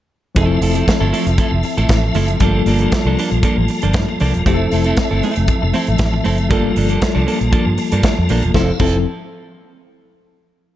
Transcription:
0.35 F1 F3 A3 C4 E4 A4 E5 A5, kick, closed hi-hat
0.61 F1 F3 A3 E4 A4, open hi-hat
0.75 F3 A3 E4 A4, closed hi-hat
0.87 muted clean electric guitar stroke, kick, snare, closed hi-hat
1.00 G1 F3 A3 E4 A4
1.12 F3 A3 E4 A4, open hi-hat
1.27 F1, muted clean electric guitar stroke, closed hi-hat
1.38 F3 A3 E4 A4, kick, closed hi-hat
1.52 F1, muted clean electric guitar stroke
1.63 muted clean electric guitar stroke, open hi-hat
1.78 A1 F3 A3 E4 A4, closed hi-hat
1.89 A1, kick, snare, closed hi-hat
2.03 muted clean electric guitar stroke
2.15 F#1 F3 A3 E4 A4, open hi-hat
2.28 muted clean electric guitar stroke, closed hi-hat
2.39 G1 F3 G3 A3 A#3 D4 F4 A4, kick, closed hi-hat
2.47 A#3
2.66 G1 F3 A#3 D4 A4, open hi-hat
2.79 F3 A#3 D4 A4, closed hi-hat
2.92 muted clean electric guitar stroke, kick, snare, closed hi-hat
3.05 C2 F3 A#3 D4 A4
3.18 F3 A#3 D4 A4, open hi-hat
3.31 A#1, muted clean electric guitar stroke, closed hi-hat
3.43 F3 A#3 D4 A4, kick, closed hi-hat
3.58 A1, muted clean electric guitar stroke
3.68 muted clean electric guitar stroke, open hi-hat
3.82 G1 F3 A#3 D4 A4, closed hi-hat
3.93 G2, kick, snare, closed hi-hat
4.09 muted clean electric guitar stroke
4.20 C2 F3 A#3 D4 A4, open hi-hat
4.34 E1, muted clean electric guitar stroke, closed hi-hat
4.45 F1 F3 A3 C4 E4 G4 A4 E5 A5, kick, closed hi-hat
4.54 A4
4.71 F1 A3 C4 E4 A4, open hi-hat
4.84 A3 C4 E4 A4, closed hi-hat
4.97 muted clean electric guitar stroke, kick, snare, closed hi-hat
5.11 G1 A3 C4 E4 A4
5.23 A3 C4 E4 A4, open hi-hat
5.36 F1, muted clean electric guitar stroke, closed hi-hat
5.48 muted clean electric guitar stroke, kick, closed hi-hat
5.62 F1, muted clean electric guitar stroke
5.74 A3 C4 E4 A4, open hi-hat
5.87 A1, muted clean electric guitar stroke, closed hi-hat
5.98 A1, kick, snare, closed hi-hat
6.14 muted clean electric guitar stroke
6.24 F#1 A3 C4 E4 A4, open hi-hat
6.38 muted clean electric guitar stroke, closed hi-hat
6.49 G1 F3 G3 A3 A#3 D4 F4 A4, kick, closed hi-hat
6.57 A#3
6.76 G1 F3 A#3 D4 A4, open hi-hat
6.89 F3 A#3 D4 A4, closed hi-hat
7.02 muted clean electric guitar stroke, kick, snare, closed hi-hat
7.15 C2 F3 A#3 D4 A4
7.27 F3 A#3 D4 A4, open hi-hat
7.40 A#1, muted clean electric guitar stroke, closed hi-hat
7.51 F3 A#3 D4 A4, kick, closed hi-hat
7.66 G2, muted clean electric guitar stroke
7.78 muted clean electric guitar stroke, open hi-hat
7.92 G2 F3 A#3 D4 A4, closed hi-hat
8.03 kick, snare, closed hi-hat
8.18 F2, muted clean electric guitar stroke
8.29 A#1 F3 A#3 D4 A4, open hi-hat
8.43 E1, muted clean electric guitar stroke, closed hi-hat
8.54 F1 F3 C4 E4 A4 F5, kick, snare
8.79 F1 F3 C4 E4 A4, kick, crash

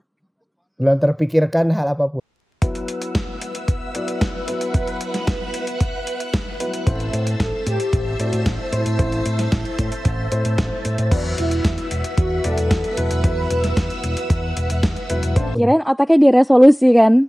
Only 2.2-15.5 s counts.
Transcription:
2.62 F#3 B3 E4 B4 E5 F#5 E6, kick, closed hi-hat
2.75 closed hi-hat
2.88 closed hi-hat
3.02 closed hi-hat
3.15 kick, snare, closed hi-hat
3.41 closed hi-hat
3.55 closed hi-hat
3.68 kick, closed hi-hat
3.95 F#3 B3 E4 D5, closed hi-hat
4.08 closed hi-hat
4.21 kick, snare, closed hi-hat
4.48 F#3 B3 E4 B4, closed hi-hat
4.61 closed hi-hat
4.74 F#3 B3 E4 B4 F#6, kick, closed hi-hat
4.87 closed hi-hat
5.01 closed hi-hat
5.14 snare, closed hi-hat
5.27 kick, snare, closed hi-hat
5.54 closed hi-hat
5.67 closed hi-hat
5.80 kick, closed hi-hat
6.07 closed hi-hat
6.20 closed hi-hat
6.34 kick, snare, closed hi-hat
6.60 F#3 B3 E4 B4, closed hi-hat
6.74 closed hi-hat
6.87 A1 A3 C4 E4 C5 E5 A5 E6, kick, closed hi-hat
7.00 closed hi-hat
7.13 A2, closed hi-hat
7.27 closed hi-hat
7.40 A1 A4, kick, snare, closed hi-hat
7.66 A2 G4, closed hi-hat
7.80 closed hi-hat
7.93 A1, kick, closed hi-hat
8.19 A2 A3 C4 E4 F#4 D5, closed hi-hat
8.33 A2, closed hi-hat
8.46 A1, kick, snare, closed hi-hat
8.72 A2 A3 C4 E4 C5, closed hi-hat
8.86 A2, closed hi-hat
8.99 A1 A3 C4 E4 C5, kick, closed hi-hat
9.12 closed hi-hat
9.25 A2, closed hi-hat
9.39 snare, closed hi-hat
9.52 A1, kick, snare, closed hi-hat
9.65 closed hi-hat
9.79 A2, kick, closed hi-hat
9.92 closed hi-hat
10.05 A1, kick, closed hi-hat
10.32 A2 A3 C4 E4 C5, closed hi-hat
10.45 A2, closed hi-hat
10.58 A1, kick, snare, closed hi-hat
10.85 A2, closed hi-hat
10.98 A2, closed hi-hat
11.11 E2 F#3 B3 D4 E4 B4 E5 F#5 E6, kick, closed hi-hat, crash
11.38 E1 E4, closed hi-hat
11.51 closed hi-hat
11.65 E2, kick, snare, closed hi-hat
11.78 closed hi-hat
11.91 E1, closed hi-hat
12.04 closed hi-hat
12.18 E2 F#4, kick, closed hi-hat
12.44 E1 F#3 B3 E4 A4 D5, closed hi-hat
12.58 E1, closed hi-hat
12.71 E2, kick, snare, closed hi-hat
12.84 closed hi-hat
12.97 E1 F#3 B3 E4 B4, closed hi-hat
13.11 E1, closed hi-hat
13.24 E2 F#3 B3 E4 B4, kick, closed hi-hat
13.50 E1, closed hi-hat
13.64 snare, closed hi-hat
13.77 E2, kick, snare, closed hi-hat
13.90 closed hi-hat
14.03 E1, closed hi-hat
14.17 closed hi-hat
14.30 E2, kick, closed hi-hat
14.57 E1, closed hi-hat
14.70 E1, closed hi-hat
14.83 E2, kick, snare, closed hi-hat
14.96 closed hi-hat
15.10 E1 F#3 B3 E4 B4, closed hi-hat
15.23 E1, closed hi-hat
15.36 A1 A3 C4 D4 E4 C5 E5 A5 E6, kick, closed hi-hat

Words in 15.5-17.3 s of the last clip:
Kirain otaknya diresolusi kan?